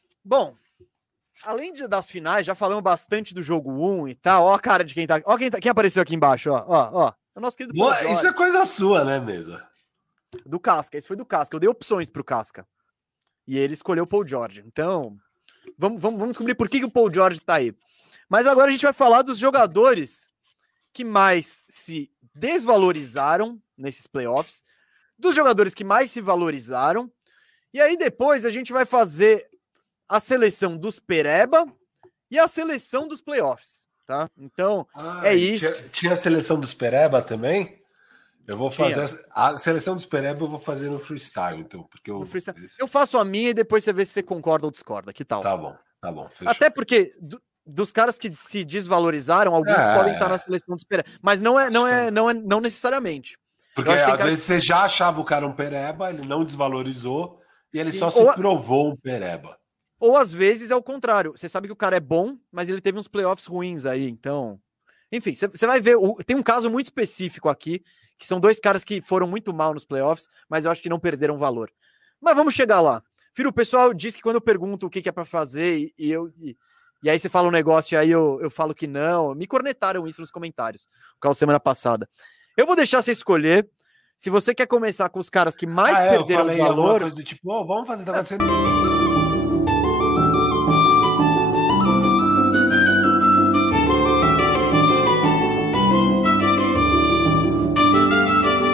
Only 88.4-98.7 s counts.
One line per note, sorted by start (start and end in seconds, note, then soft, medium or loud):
88.40 88.61 E1 medium
88.48 88.62 G3 soft
88.48 88.62 D4 soft
88.48 88.62 E4 medium
88.48 88.67 C5 medium
88.48 88.66 C6 medium
88.65 89.63 D1 medium
88.65 88.98 D2 medium
88.65 88.88 D5 medium
88.65 88.86 D6 medium
88.81 88.97 F#3 medium
88.81 88.98 D4 soft
88.81 88.98 E4 medium
88.81 88.89 E6 medium
88.88 89.09 D5 medium
88.88 89.08 D6 medium
88.99 89.26 F#3 medium
88.99 89.26 D4 soft
88.99 89.26 E4 medium
89.07 89.31 D5 medium
89.07 89.12 C6 medium
89.07 89.33 D6 medium
89.16 89.48 A1 medium
89.32 89.48 F#3 medium
89.32 89.48 D4 soft
89.32 89.49 E4 medium
89.50 89.63 F#3 soft
89.50 89.63 D4 soft
89.50 89.63 E4 medium
89.67 90.64 D1 medium
89.67 89.99 D2 medium
89.67 89.85 A5 loud
89.83 89.98 A3 medium
89.83 89.98 D4 medium
89.83 89.99 F#4 medium
89.83 90.02 C6 medium
90.00 90.27 A3 soft
90.00 90.27 D4 soft
90.00 90.27 F#4 medium
90.00 90.18 D6 medium
90.17 90.50 A1 medium
90.17 90.35 E6 loud
90.34 90.49 A3 medium
90.34 90.49 D4 soft
90.34 90.50 F#4 medium
90.34 90.47 D6 loud
90.47 90.77 A3 medium
90.47 90.53 D6 medium
90.51 90.78 D4 soft
90.51 90.78 F#4 medium
90.51 90.68 C6 medium
90.67 91.00 A1 medium
90.67 90.99 D6 loud
90.84 91.00 A3 medium
90.84 91.00 D4 soft
90.84 91.01 F#4 medium
91.01 91.28 A3 medium
91.01 91.28 D4 soft
91.01 91.29 F#4 medium
91.01 91.18 B5 medium
91.19 91.51 A1 medium
91.19 91.50 A5 loud
91.35 91.51 A3 medium
91.35 91.51 D4 soft
91.35 91.52 F#4 medium
91.52 91.66 A3 medium
91.52 91.66 D4 medium
91.52 91.66 F#4 medium
91.52 91.71 A5 medium
91.69 92.02 C2 medium
91.69 91.82 B5 loud
91.81 91.87 E6 medium
91.85 92.02 B3 medium
91.85 92.02 C4 medium
91.85 92.02 E4 medium
91.85 92.01 D6 loud
92.02 92.30 B3 medium
92.02 92.30 C4 medium
92.02 92.30 E4 medium
92.02 92.20 D6 loud
92.19 92.52 G1 medium
92.19 92.53 E6 loud
92.37 92.52 B3 medium
92.37 92.52 C4 medium
92.37 92.52 E4 medium
92.53 92.80 B3 medium
92.53 92.80 C4 soft
92.53 92.80 E4 medium
92.53 92.69 F#6 loud
92.70 93.03 G1 medium
92.70 92.88 G6 loud
92.86 93.02 B3 medium
92.86 93.03 C4 soft
92.86 93.03 E4 medium
92.86 93.05 F#6 loud
93.04 93.31 B3 medium
93.04 93.31 C4 soft
93.04 93.31 E4 medium
93.04 93.20 E6 loud
93.20 93.53 G1 medium
93.20 93.52 E6 loud
93.37 93.52 B3 medium
93.37 93.53 C4 medium
93.37 93.53 E4 medium
93.54 93.68 B3 soft
93.54 93.68 C4 soft
93.54 93.68 E4 medium
93.54 93.70 D6 medium
93.71 94.68 D1 medium
93.71 94.04 D2 medium
93.71 93.87 A4 medium
93.71 93.87 A5 loud
93.88 94.03 A3 medium
93.88 94.04 D4 medium
93.88 94.04 F#4 medium
93.88 94.24 C5 medium
93.88 94.07 C6 medium
94.05 94.32 A3 medium
94.05 94.32 D4 soft
94.05 94.32 F#4 medium
94.05 94.24 D6 medium
94.22 94.55 A1 medium
94.22 94.40 E5 medium
94.22 94.41 E6 loud
94.39 94.54 A3 medium
94.39 94.55 D4 soft
94.39 94.55 F#4 medium
94.39 94.56 D5 medium
94.39 94.58 D6 loud
94.55 94.82 A3 medium
94.55 94.83 D4 medium
94.55 94.83 F#4 medium
94.55 94.72 C5 medium
94.55 94.73 C6 medium
94.72 95.05 A1 medium
94.72 94.88 D5 medium
94.72 95.04 D6 loud
94.89 95.05 A3 medium
94.89 95.05 D4 soft
94.89 95.06 F#4 medium
94.89 95.08 C5 medium
95.06 95.33 A3 medium
95.06 95.33 D4 soft
95.06 95.34 F#4 medium
95.06 95.25 B4 medium
95.06 95.13 B5 medium
95.23 95.56 A1 medium
95.23 95.75 A4 medium
95.23 95.52 A5 medium
95.40 95.55 A3 medium
95.40 95.56 D4 medium
95.40 95.56 F#4 medium
95.57 95.70 A3 medium
95.57 95.71 D4 soft
95.57 95.71 F#4 medium
95.73 96.06 C2 medium
95.73 95.92 B4 medium
95.73 95.91 B5 loud
95.90 96.06 B3 medium
95.90 96.06 C4 medium
95.90 96.06 E4 medium
95.90 96.07 C5 medium
95.90 96.07 C6 medium
96.07 96.34 B3 medium
96.07 96.34 C4 soft
96.07 96.35 E4 medium
96.24 96.57 G1 medium
96.24 96.40 E5 medium
96.24 96.40 E6 loud
96.41 96.55 B3 medium
96.41 96.56 C4 soft
96.41 96.57 E4 medium
96.41 96.59 D5 medium
96.41 96.57 D6 medium
96.57 96.71 B3 medium
96.57 96.71 C4 soft
96.57 96.71 E4 medium
96.57 96.77 C5 medium
96.57 96.74 C6 medium
96.75 97.72 D1 medium
96.75 97.07 D2 medium
96.75 97.42 D5 medium
96.75 97.39 D6 loud
96.92 97.07 F#3 medium
96.92 97.07 D4 soft
96.92 97.08 E4 medium
97.09 97.36 F#3 medium
97.09 97.36 D4 soft
97.09 97.36 E4 medium
97.25 97.58 A1 medium
97.42 97.58 F#3 medium
97.42 97.58 D4 soft
97.42 97.59 E4 medium
97.59 97.73 F#3 medium
97.59 97.73 D4 soft
97.59 97.73 E4 medium
97.76 98.73 G1 medium
97.76 98.09 G2 medium
97.76 97.92 D5 medium
97.76 97.92 D6 loud
97.93 98.08 A3 medium
97.93 98.08 B3 medium
97.93 98.09 G4 medium
97.93 98.12 E5 medium
97.93 98.09 E6 loud
98.09 98.37 A3 medium
98.09 98.37 B3 medium
98.09 98.37 G4 medium
98.09 98.28 F5 medium
98.09 98.26 F6 loud
98.26 98.59 D2 medium
98.26 98.43 E5 medium
98.26 98.43 E6 loud
98.43 98.58 A3 medium
98.43 98.58 B3 medium
98.43 98.59 G4 medium
98.43 98.59 D5 medium
98.43 98.59 D6 loud
98.60 98.73 A3 medium
98.60 98.73 B3 medium
98.60 98.73 G4 medium
98.60 98.73 D5 medium
98.60 98.73 D6 loud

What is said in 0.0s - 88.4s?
bom, além de- das finais, já falamos bastante do jogo 1 e tal. Ó a cara de quem tá. Ó quem, tá- quem apareceu aqui embaixo, ó. Ó, ó. É o nosso querido Boa, isso é coisa sua, né, mesa? do Casca. Esse foi do Casca. Eu dei opções pro Casca. E ele escolheu o Paul George. Então, vamos, vamos, vamos descobrir por que, que o Paul George tá aí. Mas agora a gente vai falar dos jogadores que mais se desvalorizaram nesses playoffs, dos jogadores que mais se valorizaram. E aí depois a gente vai fazer a seleção dos Pereba e a seleção dos playoffs. tá? Então, Ah, É isso. Tinha, tinha a seleção dos Pereba também? Eu vou fazer. essa- A seleção dos Pereba eu vou fazer no freestyle, então. Porque eu. Eu faço a minha e depois você vê se você concorda ou discorda. Que tal? Tá bom, tá bom. fechou. Até porque do- dos caras que se desvalorizaram, alguns É. podem estar na seleção dos Pereira. Mas não é, não é, não é, não necessariamente. Porque às cara- vezes você já achava o cara um Pereba, ele não desvalorizou e ele Sim, só se ou a- provou um Pereba. Ou às vezes é o contrário. Você sabe que o cara é bom, mas ele teve uns playoffs ruins aí, então. Enfim, você- vai ver. o- Tem um caso muito específico aqui, que são dois caras que foram muito mal nos playoffs, mas eu acho que não perderam valor. Mas vamos chegar lá. Filho, o pessoal diz que quando eu pergunto o que, que é pra fazer e, e eu. E, e aí você fala um negócio e aí eu, eu falo que não. Me cornetaram isso nos comentários, por causa semana passada. Eu vou deixar você escolher. Se você quer começar com os caras que mais Ah, é, perderam alguma valor. do tipo, "Ô, vamos fazer negócio assim.